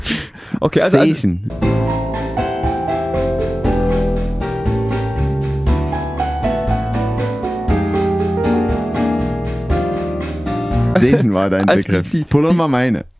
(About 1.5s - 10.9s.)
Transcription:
Already playing: D3 G#3 C4 C5 E5
1.61 A1 E3 G3 A3 C4 E4 G4 C5, kick, cross-stick, snare, shaker
1.87 A#5, snare, shaker
2.14 A5, cross-stick, snare
2.37 E2 E4 G4 C5 F#5, kick, snare, shaker
2.63 E2 E3 G5, kick, snare, shaker
2.87 E4 G4 C5 E5, snare, shaker
3.13 F1 C5, cross-stick, snare
3.38 A4, kick, snare, shaker
3.63 E1 E3 G3 B3 D4 F#4 G4, kick, snare, shaker
3.89 cross-stick, snare, shaker
4.15 snare
4.40 B1 C#4 G4 A#4, kick, snare, shaker
4.65 A1 G3 A3 C#4, kick, snare, shaker
4.90 C#4 G4 A#4, cross-stick, snare, shaker
5.16 C#2, snare
5.41 kick, snare, shaker
5.66 D2 D3 F#3 A3 B3 E4 F#4, kick, cross-stick, snare, shaker
5.91 G#5, snare, shaker
6.17 F#5, cross-stick, snare
6.42 A1 A3 B3 F#4 E5, kick, snare, shaker
6.67 A1 A2 F#5, kick, snare, shaker
6.93 F#3 A3 B3 E4 F#4 D5, snare, shaker
7.18 A1 B4, cross-stick, snare, shaker
7.43 F#4, kick, snare, shaker
7.68 F2 F3 G#3 D#4 G4 G#4, kick, snare, shaker
7.93 G4, cross-stick, snare, shaker
8.18 G#4, snare, shaker
8.37 A#4
8.43 F2 A#3 D4 G#4, kick, snare, shaker
8.53 F#4
8.68 E2 E3 G#3 A#3 D4, kick, snare, shaker
8.94 A#3 D4 G#4, cross-stick, snare, shaker
9.19 B1, snare, shaker
9.44 kick, snare, shaker
9.69 D#2 D#3 F3 G3 D4 F4, kick, cross-stick, snare, shaker
9.95 snare, shaker
10.20 cross-stick, snare, shaker
10.45 A#1 G3 D4 F4, kick, snare, shaker
10.71 A#1 A#2, kick, snare, shaker

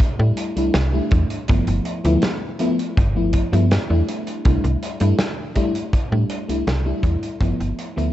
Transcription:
0.00 kick, closed hi-hat
0.19 A2 G3 A3 D4 E4
0.37 closed hi-hat
0.56 C2 G3 A3 D4 E4, closed hi-hat
0.74 C2, snare, closed hi-hat
0.93 G3 A3 D4 E4
1.11 E2, kick, closed hi-hat
1.30 closed hi-hat
1.48 G1 F3 A3 B3 E4, kick, closed hi-hat
1.67 G1, closed hi-hat
1.85 closed hi-hat
2.04 D2 F3 A3 B3 E4, closed hi-hat
2.22 snare, closed hi-hat
2.59 F3 A3 B3 E4, closed hi-hat
2.79 closed hi-hat
2.97 G1, kick, closed hi-hat
3.15 F3 A3 B3 E4
3.33 kick, closed hi-hat
3.52 G2 F3 A3 B3 E4, closed hi-hat
3.71 snare, closed hi-hat
3.89 E2 G3 A3 D4 E4
4.09 closed hi-hat
4.27 closed hi-hat
4.45 C2 G3 A3 D4 E4, kick, closed hi-hat
4.64 C2, closed hi-hat
4.83 closed hi-hat
5.00 G2 G3 A3 D4 E4, closed hi-hat
5.19 snare, closed hi-hat
5.55 G3 A3 D4 E4, kick, closed hi-hat
5.75 closed hi-hat
5.93 kick, closed hi-hat
6.11 A2 G3 A3 D4 E4
6.30 closed hi-hat
6.48 C2 G3 A3 D4 E4, closed hi-hat
6.67 C2, snare, closed hi-hat
6.85 G3 A3 D4 E4
7.03 E2, kick, closed hi-hat
7.23 closed hi-hat
7.40 G1 F3 A3 B3 E4, kick, closed hi-hat
7.60 G1, closed hi-hat
7.79 closed hi-hat
7.96 D2 F3 A3 B3 E4, closed hi-hat

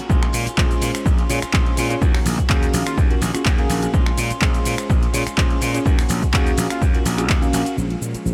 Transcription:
0.01 A#3
0.09 A#1 G#3 C#4 F4 G#4 C5, kick, maracas, shaker
0.23 finger snap, maracas
0.33 A#2, open hi-hat, maracas, shaker
0.46 C#4 F4, muted slap bass stroke, closed hi-hat, maracas, shaker
0.57 A#1 G#3 C#4 F4 G#4 C5, kick, clap, shaker
0.71 closed hi-hat, maracas, shaker
0.81 A#2, open hi-hat, maracas, shaker
0.95 finger snap, closed hi-hat, maracas, shaker
1.06 A#1, kick, maracas, shaker
1.18 C#4 F4, closed hi-hat, maracas
1.29 A#2 G#3 C#4 F4 G#4 C#5, open hi-hat, maracas, shaker
1.42 C#4 F4, finger snap, muted slap bass stroke, closed hi-hat, maracas, shaker
1.53 A#1 G#3 C#4 F4 G#4 C5, kick, clap, shaker
1.66 closed hi-hat, maracas
1.77 A#2 G#3 C#4 F4, open hi-hat, shaker, maracas
1.90 C#4 F4 G#4 C#5, closed hi-hat, maracas, shaker
2.01 D#2 D#3 A#3 C#4 F#4, kick, maracas, shaker
2.15 finger snap, open hi-hat, maracas
2.26 A#1, open hi-hat, maracas, shaker
2.38 A#3 C#4 F#4, muted slap bass stroke, kick, closed hi-hat, shaker, maracas
2.49 D#2 D#3 A#3 C#4 F#4 G#4 F5, kick, clap, maracas, shaker
2.63 closed hi-hat, maracas, shaker
2.74 A#1, open hi-hat, shaker, maracas
2.86 F4, finger snap, closed hi-hat, maracas, shaker
2.97 D#2, kick, shaker, maracas
3.10 A#3 C#4 F4 F#4 A#4, closed hi-hat, maracas
3.21 A#1 D#3 A#3 C#4 F#4, open hi-hat, maracas, shaker
3.34 A#3 C#4 F4 F#4 G#4, finger snap, muted slap bass stroke, closed hi-hat, maracas, shaker
3.45 D#2 D#3 A#3 C#4 F#4 G#4, kick, clap, maracas, shaker
3.58 C#4 F#4 A#4 F5, closed hi-hat, maracas
3.69 A#1 D#3 A#3 C#4 F#4, open hi-hat, maracas, shaker
3.82 A#3 C#4 F#4, closed hi-hat, maracas, shaker
3.93 A#1 G#3 C#4 F4, kick, maracas, shaker
4.06 finger snap, maracas
4.18 A#2, open hi-hat, maracas, shaker
4.30 C#4 F4, muted slap bass stroke, closed hi-hat, maracas, shaker
4.41 A#1 G#3 C#4 F4 G#4 C5, kick, clap, maracas, shaker
4.54 closed hi-hat, shaker, maracas
4.65 A#2, open hi-hat, maracas, shaker
4.78 finger snap, closed hi-hat, maracas, shaker
4.90 A#1, kick, maracas, shaker
5.02 C#4 F4, closed hi-hat, maracas
5.13 A#2 G#3 C#4 F4 G#4 C#5, open hi-hat, maracas, shaker
5.27 finger snap, muted slap bass stroke, closed hi-hat, maracas, shaker
5.37 A#1 G#3 C#4 F4 G#4 C5, kick, clap, maracas, shaker
5.50 closed hi-hat, maracas
5.61 A#2 G#3 C#4 F4, open hi-hat, maracas, shaker
5.74 C#4 F4 G#4 C#5, closed hi-hat, maracas, shaker
5.85 D#2 A#3 C#4 F4 F#4 A#4, kick, maracas, shaker
5.98 finger snap, open hi-hat, maracas, shaker
6.09 A#1, open hi-hat, maracas, shaker
6.22 C#4 F#4, muted slap bass stroke, kick, closed hi-hat, maracas, shaker
6.33 D#2 A#3 C#4 F#4 G#4 F5, kick, clap, maracas, shaker
6.47 closed hi-hat, maracas, shaker
6.57 A#1, open hi-hat, maracas, shaker
6.70 F4, finger snap, closed hi-hat, maracas, shaker
6.81 D#2, kick, maracas, shaker
6.94 C#4 F4 F#4 A#4, closed hi-hat, maracas
7.05 A#1 A#3 C#4 F#4, open hi-hat, maracas, shaker
7.18 C#4 F4 F#4 G#4, finger snap, closed hi-hat, maracas, shaker
7.29 D#2 A#3 C#4 F#4, kick, clap, maracas, shaker
7.42 C#4 F#4 A#4 F5, closed hi-hat, maracas, shaker
7.53 A#1 A#3 C#4 F#4, open hi-hat, maracas, shaker
7.65 C#4 F#4, closed hi-hat, maracas, shaker
7.77 A#1 F3 G#3 C#4 G#4, shaker
7.81 F4
7.90 closed hi-hat
8.01 A#2, shaker
8.14 muted slap bass stroke, closed hi-hat, shaker
8.25 A#1 C#4 F4 G#4 C5, shaker

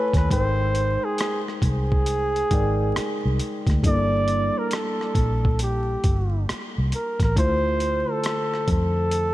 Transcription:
Already playing: A3 E4 B4 C#5 G#5
0.14 D#2 B4, kick, cross-stick, closed hi-hat
0.30 G#1 G#3 D#4 A#4 C5 G5, kick, closed hi-hat
0.35 C5
0.75 closed hi-hat
1.04 G#4
1.18 cross-stick, closed hi-hat
1.48 cross-stick
1.62 C2 G#4, kick, closed hi-hat
1.92 kick
2.06 closed hi-hat
2.36 closed hi-hat
2.51 G#1 G#3 D#4 A#4 D5 G5, kick, closed hi-hat
2.96 muted fingered electric bass stroke, cross-stick, closed hi-hat
3.25 C2
3.40 closed hi-hat
3.67 D2, kick, cross-stick, closed hi-hat
3.83 G1 G3 D4 E4 A4, kick, closed hi-hat
3.88 A#3 D5
4.28 closed hi-hat
4.58 A#4
4.71 cross-stick, closed hi-hat
4.75 A4
5.01 cross-stick
5.15 A#1, kick, closed hi-hat
5.45 kick
5.59 G4, closed hi-hat
6.04 G1, kick, closed hi-hat
6.49 muted fingered electric bass stroke, cross-stick, closed hi-hat
6.78 C2
6.92 A#4, closed hi-hat
7.20 A1 A#4, kick, cross-stick, closed hi-hat
7.36 D2 D3 A3 E4 C5, kick, closed hi-hat
7.40 F4 C5
7.80 closed hi-hat
8.11 A4
8.24 cross-stick, closed hi-hat
8.54 cross-stick
8.68 F2, kick, closed hi-hat
8.72 A4
9.12 closed hi-hat

